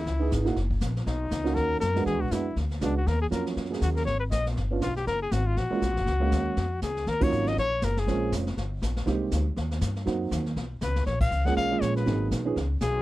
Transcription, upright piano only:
X:1
M:4/4
L:1/8
Q:"Swing" 1/4=240
K:F#
V:1 name="Upright piano"
z [B,D=EG]2 [A,DEF] z4 | z3 [A,CDF]3 z [G,B,=DF]- | [G,B,=DF]2 [G,B,DF] z3 [G,B,DF] z | z2 [F,A,CE]3 [F,A,CG]3 |
z4 z [B,C=D=F] z2 | z4 z [G,A,CE] z2 | z [G,A,Ce]3 z4 | [K:Ebm] z [G,B,DEF]3 z4 |
[A,B,=CDF]3 z4 z | [A,B,=CE=G]3 z4 z | [G,B,=CEG]3 z4 z | z3 [A,B,DFA]2 [A,B,DFA]3 |
[G,B,CEA]3 [F,CDEA] z4 |]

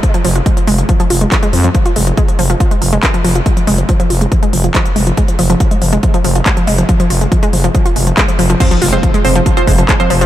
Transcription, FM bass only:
X:1
M:4/4
L:1/8
Q:1/4=140
K:Fm
V:1 name="FM bass" clef=bass
z F,,, z F,,, z F,,, z F,, | z F,,, z F,,, z F,,, z F,,, | z F,,, z F,,, z F,,, z F,,, | z F,,, z F,,, z F,,, z F,,, |
z F,,, z F,,, z F,,, z F,,, | z F,,, z F,,, z F,,, z F,,, |]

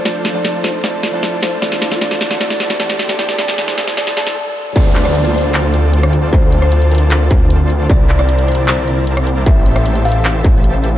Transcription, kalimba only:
X:1
M:4/4
L:1/16
Q:1/4=153
K:Dm
V:1 name="Kalimba"
d3 d3 c2 d3 d3 c2 | d3 d d3 d d3 d d3 d | d2 d2 d2 d2 d2 d2 z4 | d3 d3 c2 z8 |
c3 c3 B2 z8 | d3 d3 c2 z8 | e3 e3 f2 z8 |]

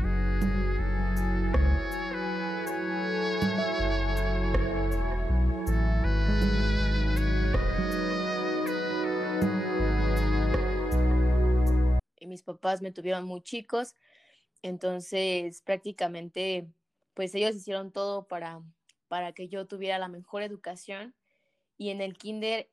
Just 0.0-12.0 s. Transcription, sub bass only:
X:1
M:4/4
L:1/8
Q:"Swing 16ths" 1/4=80
K:F#dor
V:1 name="Sub bass" clef=bass
F,,,2 F,,,2 C,, z3 | z2 F,,,3 E,,, B,,, A,,, | G,,,2 G,,,2 D,,, z3 | z2 G,,,2 z B,,,3 |]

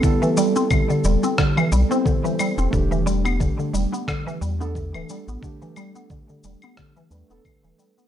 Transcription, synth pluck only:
X:1
M:4/4
L:1/16
Q:"Swing 16ths" 1/4=89
K:Em
V:1 name="Synth pluck" clef=bass
D, E, G, C D, D, G, C D, E, G, C D, E, G, C | D, E, G, B, D, D, G, B, D, E, G, B, D, E, G, B, | D, E, G, B, D, D, G, B, D, E, G, B, D, E, G, B, |]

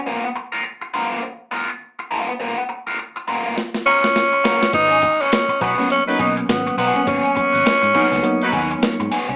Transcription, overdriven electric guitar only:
X:1
M:4/4
L:1/16
Q:"Swing 16ths" 1/4=103
K:G#dor
V:1 name="Overdriven electric guitar"
[B,EA] z2 [B,EA] z2 [B,EA] [B,EA] z2 [B,EA] z3 [B,EA] z | [B,EA] z2 [B,EA] z2 [B,EA] [B,EA] z2 [B,EA] z3 [B,EA] z | [CFB] z2 [CFB] z2 [CFB] [CFB] z2 [CFB] z3 [CFB] z | [CFB] z2 [CFB] z2 [CFB] [CFB] z2 [CFB] z3 [CFB] z |]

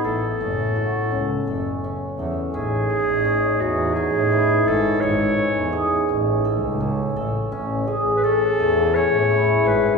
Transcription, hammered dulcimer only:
X:1
M:7/8
L:1/8
Q:1/4=84
K:Alyd
V:1 name="Hammered dulcimer"
A C F C A C A | C G C G C E, C | A C G C A C A | C G C g C E C |]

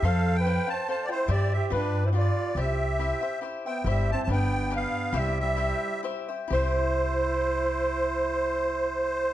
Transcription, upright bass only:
X:1
M:3/4
L:1/8
Q:"Swing" 1/4=138
K:C
V:1 name="Upright bass" clef=bass
F,,4 z2 | G,,2 G,,4 | C,,4 z2 | G,,,2 G,,,4 |
C,,4 z2 | C,,6- | C,,6 |]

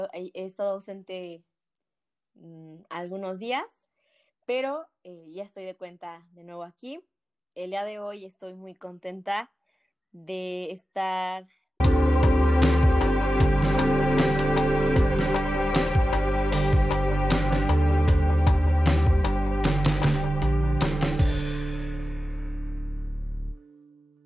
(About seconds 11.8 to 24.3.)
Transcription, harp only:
X:1
M:4/4
L:1/16
Q:"Swing 16ths" 1/4=77
K:Eblyd
V:1 name="Harp"
D4 z2 D2 D,2 G D D D A2 | D4 z2 D2 D,2 G D D D A2 | D4 z2 D2 D,2 G D D D A2 | D2 z12 z2 |]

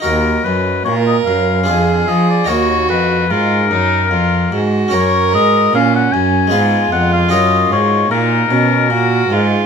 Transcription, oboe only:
X:1
M:3/4
L:1/16
Q:1/4=74
K:Ebm
V:1 name="Oboe"
B2 c2 d e f4 e =d | d2 c2 B6- B z | d2 e2 f g a4 g f | e2 d2 B6- B z |]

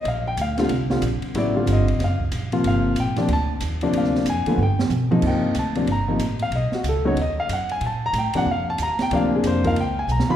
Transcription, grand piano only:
X:1
M:4/4
L:1/8
Q:"Swing" 1/4=186
K:Bb
V:1 name="Grand piano"
[=ef] g f3 z3 | d2 e2 ^e z3 | f2 g2 a z3 | f2 _a2 g z3 |
g2 a2 b z2 f | ^d ^F A ^c d =f ^f _a | a b g ^f =f a b g | f _A c f g ^g b =b |]
V:2 name="Grand piano"
z3 [D,G,CF] z [D,G,CF] z2 | [^C,^F,=B,=E] [D,G,=C=F]2 z4 [^B,,^E,^A,^E]- | [^B,,^E,^A,^E]2 z [C,F,_B,D] z3 [C,F,B,D]- | [C,F,B,D]2 z [D,F,A,=B,] z3 [C,F,_B,E]- |
[C,F,B,E]2 z [C,F,B,D] z [C,F,B,E] z2 | z3 [^C,^F,=B,^D] z4 | z3 [C,F,B,D] z4 | [C,F,B,D]3 [F,B,EB] z3 [^E,B,_E^E] |]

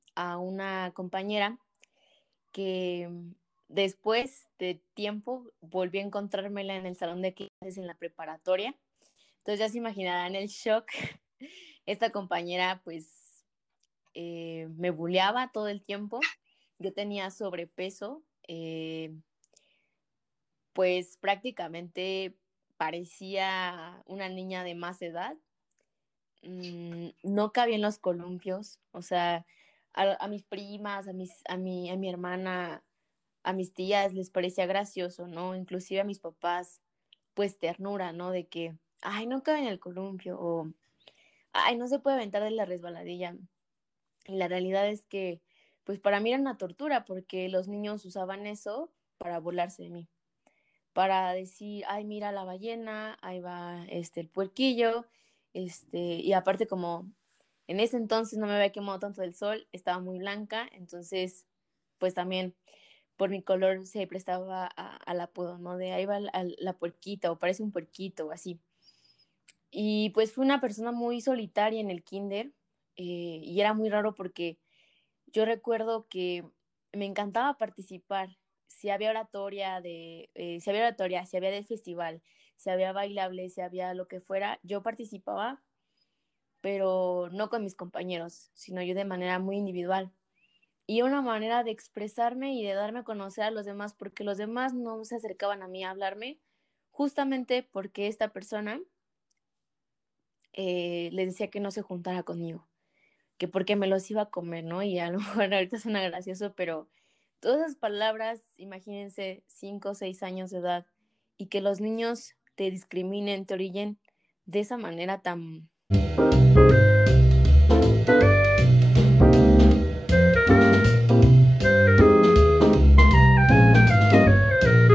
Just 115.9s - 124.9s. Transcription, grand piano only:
X:1
M:4/4
L:1/8
Q:"Swing" 1/4=159
K:Ab
V:1 name="Grand piano"
z [CEGB] z [CEGc] z4 | z [C_F=F=A] z [_C=DFA] z4 | z [B,CEG]3 z4 | [B,DFG] z2 [B,C_FG] z4 |
[A,CEG] z2 [A,CEG] z4 | [A,CDF] z2 [G,B,DF] z4 |]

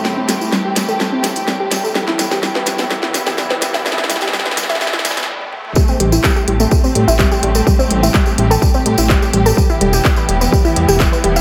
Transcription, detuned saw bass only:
X:1
M:4/4
L:1/16
Q:1/4=126
K:Am
V:1 name="Detuned saw bass" clef=bass
z2 A,,,2 z2 A,,,2 z2 A,, A,,,2 z A,,,2 | z8 z2 E,, z4 z | z8 z2 E,, z4 z | z2 A,,,2 z2 A,,,2 z2 A,, A,,,2 z A,,,2 |
z2 A,,,2 z2 A,,,2 z2 A,, A,,,2 z A,,,2 | z2 E,,,2 z2 E,,,2 z2 E,, E,,,2 z E,,,2 |]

